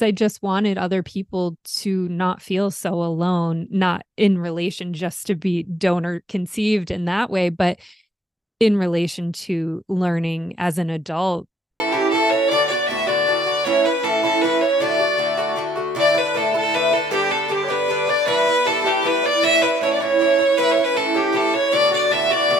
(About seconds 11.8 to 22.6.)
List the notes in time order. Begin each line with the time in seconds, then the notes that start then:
Already playing: A2 E3 C#4 E4 A4
11.91 A2 E3 C#4 E4 G4
12.11 A2 E3 C#4 A4
12.15 E4
12.30 C#4 E4 C#5
12.34 E3
12.48 A2 D3 D5
12.52 B3 F#4
12.68 B3 F#4 D5
12.73 D3
12.87 A2 D3 B3 E5
12.91 F#4
13.07 A2 D3 B3 F#4 D5
13.26 A2 D3 B3 F#4
13.46 D3 B3 F#4
13.64 A2 E3 C#4 E4 C#5
13.84 E3 C#4 E4 B4
14.03 A2 E3 C#4 E4 A4
14.23 A2 E3 C#4 E4 A4
14.41 A2 E3 C#4 B4
14.45 E4
14.61 E3 C#4 E4 C#5
14.80 A2 D3 A3 F#4 D5
15.00 D3 A3 F#4
15.17 A2 D3 A3 F#4
15.37 A2 D3 A3 F#4
15.56 A2 D3 A3 F#4
15.76 D3 A3 F#4
15.95 A2 D3 A3 E4 D5
15.99 D5
16.14 D3 A3 E4 B4
16.34 A2 D3 A3 E4 A4
16.52 A2 D3 A3 E4 A4
16.73 A2 D3 A3 E4 B4
16.91 D3 A3 E4 A4
17.11 G2 D3 B3 D4 G4
17.30 D3 B3 D4 A4
17.48 G2 D3 B3 D4 G4
17.63 C#5
17.68 G2 D3 B3 D4 B4
17.88 G2 D3 B3 D4
18.07 D3 B3 D4 D5
18.26 G2 E3 B3 E4 B4
18.46 E3 B3 E4 B4
18.65 G2 E3 B3 E4 A4
18.83 G2 E3 B3 E4 G4
19.03 G2 E3 B3 E4 B4
19.23 E3 B3 E4 D5
19.43 A2 E3 C#4 E4 E5
19.62 E3 C#4 E4 B4
19.81 A2 E3 C#4 E4 C#5
19.93 D5
20.00 A2 E3 C#4 E4 C#5
20.20 A2 E3 C#4 E4
20.39 E3 C#4 E4
20.57 A2 E3 C#4 E4 B4
20.71 C#5
20.77 E3 C#4 E4
20.84 B4
20.95 A2 E3 C#4 E4 A4
21.14 A2 E3 C#4 E4 G4
21.33 A2 E3 C#4 E4 A4
21.37 A4
21.53 E3 C#4 E4 C#5
21.72 A2 D3 B3 F#4 D5
21.90 D3 B3 F#4 D5
22.11 A2 D3 B3 F#4 E5
22.24 E5
22.30 A2 D3 B3 F#4 D5
22.49 A2 D3 B3 F#4